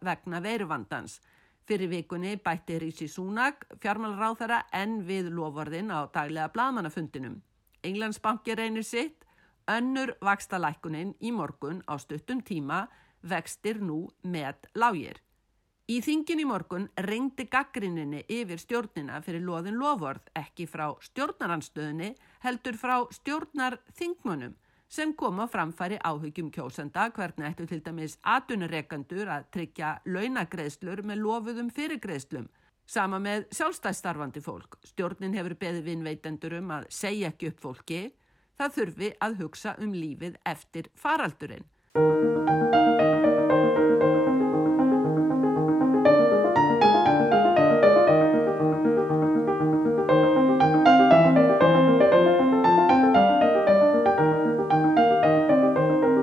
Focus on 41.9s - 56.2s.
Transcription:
\new Staff \with { instrumentName = "Grand piano" } { \time 4/4 \key ees \major \tempo 4 = 117 << { bes'4 g''8 f''8 ees''8 d''8 c''8 bes'8 | c''2.~ c''8 r8 | d''4 bes''8 aes''8 g''8 f''8 ees''8 d''8 | ees''2.~ ees''8 r8 |
\key c \dorian c''4 g''8 f''8 e''8 d''8 c''8. d''16 | c''4 a''8 g''8 f''8 ees''8 d''8. g''16 | bes'4 g''8 f''8 ees''8 d''8 c''8 bes'8 | } \\ { ees16 ees'16 bes16 ees'16 ees16 bes16 ees'16 bes16 ees16 ees'16 bes16 ees'16 ees16 bes16 ees'16 bes16 | ees16 ees'16 c'16 aes'16 ees16 ees'16 c'16 aes'16 ees16 ees'16 c'16 aes'16 ees16 ees'16 c'16 aes'16 | d16 bes16 aes16 f'16 d16 bes16 aes16 f'16 d16 bes16 aes16 f'16 d16 bes16 aes16 f'16 | ees16 ees'16 bes16 g'16 ees16 ees'16 bes16 g'16 ees16 ees'16 bes16 g'16 ees16 ees'16 bes16 g'16 |
ees16 ees'16 c'16 g'16 ees16 ees'16 c'16 g'16 e16 c'16 bes16 g'16 e16 c'16 bes16 g'16 | f16 f'16 c'16 a'16 f16 f'16 c'16 a'16 g16 d'16 bes16 g'16 g16 d'16 bes16 g'16 | ees16 ees'16 bes16 g'16 ees16 ees'16 bes16 g'16 ees16 ees'16 c'16 g'16 ees16 ees'16 c'16 g'16 | } >> }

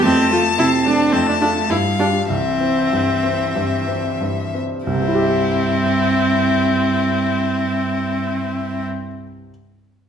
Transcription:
<<
  \new Staff \with { instrumentName = "Violin" } { \time 4/4 \key c \major \tempo 4 = 92 a''2 a''4 f''4 | e''2.~ e''8 r8 | e'1~ | e'1 | }
  \new Staff \with { instrumentName = "Viola" } { \time 4/4 \key c \major c'8 f'8 e'8 d'8 c'16 d'16 d'8 e'8 d'8 | c'2. r4 | c'1~ | c'1 | }
  \new Staff \with { instrumentName = "Grand piano" } { \time 4/4 \key c \major f,8 a8 c8 a8 f,8 <f' a'>8 g,8 <f' g'>8 | c,8 c'8 g,8 c'8 g,8 c'8 g,8 c'8 | <c, c c' e' g' e''>1~ | <c, c c' e' g' e''>1 | }
  \new Staff \with { instrumentName = "Cello" } { \clef bass \time 4/4 \key c \major a4 c'4 a4 g4 | e2.~ e8 r8 | g,1~ | g,1 | }
>>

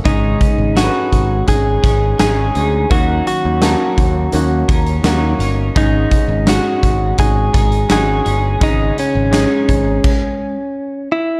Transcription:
<<
  \new Staff \with { instrumentName = "Clean electric guitar" } { \time 4/4 \key gis \phrygian \tempo 4 = 84 dis'4 fis'4 gis'4 gis'4 | fis'8 fis'2. r8 | dis'4 fis'4 gis'4 gis'4 | dis'8 cis'2. e'8 | }
  \new Staff \with { instrumentName = "Clean electric guitar" } { \time 4/4 \key gis \phrygian <gis, cis gis cis' dis' gis'>4 <gis cis' dis' gis'>4. <gis cis' dis' gis'>8 <gis cis' dis' gis'>8 <gis cis' dis' gis'>8 | <dis fis cis' dis' ais'>4 <fis cis' dis' ais'>4. <cis' dis' ais'>8 <fis cis' dis' ais'>8 <cis' dis' ais'>8 | <gis, cis gis cis' dis' gis'>4 <gis cis' dis' gis'>4. <gis cis' dis' gis'>8 <gis cis' dis' gis'>8 <gis cis' dis' gis'>8 | <gis, cis gis cis' dis' gis'>4 <gis cis' dis' gis'>4 r2 | }
  \new Staff \with { instrumentName = "Grand piano" } { \time 4/4 \key gis \phrygian <gis cis' dis' gis'>4 <gis cis' dis' a' b'>4 <gis cis' dis' gis'>4 <gis cis' dis' gis'>4 | <ais cis' dis' fis'>4 <ais cis' dis' a''>4 <ais cis' dis' fis'>4 <ais cis' dis' fis'>4 | <gis cis' dis' gis'>4 <gis cis' dis' fis'>4 <gis cis' dis' fis'>4 <gis cis' dis' fis'>4 | <gis cis' dis' gis'>4 <gis cis' dis' gis'>4 r2 | }
  \new Staff \with { instrumentName = "Grand piano" } { \clef bass \time 4/4 \key gis \phrygian gis,4. r2 r8 | dis4. r2 r8 | gis,4. r2 r8 | gis,4. r2 r8 | }
  \new Staff \with { instrumentName = "Picked electric bass" } { \clef bass \time 4/4 \key gis \phrygian gis,,8 r16 gis,,8 r16 gis,,8 gis,,8 gis,,8 gis,,8 d,8 | dis,8 r16 dis,8 r16 dis,8 dis,8 dis,8 dis,8 g,,8 | gis,,8 r16 gis,,8 r16 gis,,8 gis,,8 gis,,8 gis,,8 g,,8 | gis,,8 r16 gis,,8 r16 gis,,8 r2 | }
  \new DrumStaff \with { instrumentName = "Drums" } \drummode { \time 4/4 <hh bd>8 <hh bd>8 <hh sn>8 <hh bd>8 <hh bd>8 <hh bd sn>8 <hh sn>8 hh8 | <hh bd>8 hh8 <hh sn>8 <hh bd>8 hh8 <hh bd>16 hh16 <hh sn>8 hh8 | <hh bd>8 <hh bd>8 <hh sn>8 <hh bd>8 <hh bd>8 <hh bd>16 hh16 <hh sn>8 hh8 | <hh bd>8 hh8 <hh sn>8 <hh bd>8 <cymc bd>4 r4 | }
>>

